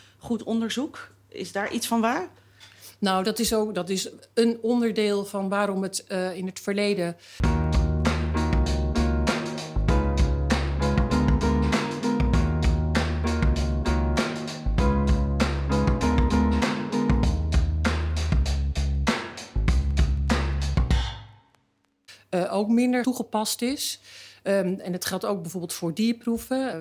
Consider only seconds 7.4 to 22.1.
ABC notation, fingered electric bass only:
X:1
M:4/4
L:1/16
Q:"Swing 16ths" 1/4=98
K:Ebm
V:1 name="Fingered electric bass" clef=bass
E,,6- E,, D,,3 D,,2 z3 A,,, | D,,6- D,, C,, =D,,2 D,,2 z3 B,,, | E,,6- E,, D,,3 D,,2 z3 A,,, | D,,6- D,, C,, =D,,2 D,,2 z3 B,,, |
E,,6- E,, D,,3 D,,2 z3 A,,, | ^C,,6- C,, =B,,, z8 |]